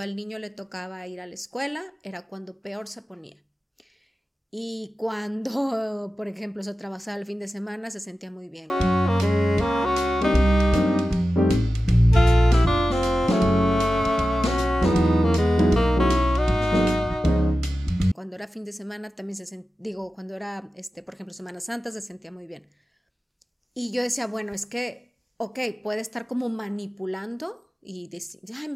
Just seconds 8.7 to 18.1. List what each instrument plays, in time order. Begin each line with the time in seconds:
Already playing: trumpet F#4
8.70 tenor saxophone C#4
8.80 upright bass F#2, ride
9.07 tenor saxophone A#3, trumpet C#4
9.20 tenor saxophone G#3, trumpet C#4, hi-hat pedal, ride
9.57 upright bass C#2, tenor saxophone A#3, trumpet C#4, ride
9.84 tenor saxophone C#4, trumpet F#4
9.96 hi-hat pedal, ride
10.21 grand piano G3 A#3 C4 D4 D#4, tenor saxophone D#4, trumpet G4, ride
10.33 upright bass C2, ride
10.60 ride
10.72 upright bass F#2, grand piano G3 A#3 C4 D4 D#4, hi-hat pedal, ride
10.99 ride
11.11 upright bass F2, ride
11.36 grand piano G3 A3 C4 D#4 G4
11.49 upright bass A1, hi-hat pedal, ride
11.75 ride
11.88 upright bass A#1, ride
12.13 tenor saxophone F4, trumpet A4, kick, crash
12.26 hi-hat pedal
12.51 tenor saxophone E4, trumpet G4, snare, ride
12.64 upright bass F1, tenor saxophone D4, trumpet F4
12.90 tenor saxophone C4, trumpet F4, snare
13.03 hi-hat pedal, ride
13.28 grand piano F#3 A3 C#4 E4 G#4, tenor saxophone A3, trumpet C#4, muted upright bass stroke, snare, ride
13.41 upright bass F#1, ride
13.80 hi-hat pedal, ride
14.05 muted upright bass stroke, ride
14.18 upright bass B1, ride
14.43 tenor saxophone C#4, trumpet F#4, snare, ride
14.58 hi-hat pedal
14.81 upright bass F2, grand piano E3 F#3 G#3 B3 D#4, tenor saxophone B3, trumpet D#4, snare, ride
14.95 upright bass E2, ride
15.24 tenor saxophone A#3, trumpet C#4
15.34 tenor saxophone G#3, trumpet B3, hi-hat pedal, ride
15.58 grand piano F#3 G#3 B3 D#4 E4, ride
15.71 upright bass B1, ride
15.76 tenor saxophone A#3, trumpet D#4
15.96 grand piano F#3 G#3 B3 D#4 F#4, tenor saxophone C#4, trumpet E4
16.10 hi-hat pedal, ride
16.35 tenor saxophone D#4, trumpet F#4, ride
16.48 upright bass G#1, ride
16.61 snare
16.72 grand piano F#3 G#3 A#3 B3 D#4, snare
16.87 hi-hat pedal, ride
17.10 muted upright bass stroke
17.24 upright bass C#2, grand piano F3 G#3 B3 C#4 D#4, ride
17.63 hi-hat pedal, ride
17.87 upright bass F2, ride
18.00 upright bass F#2, ride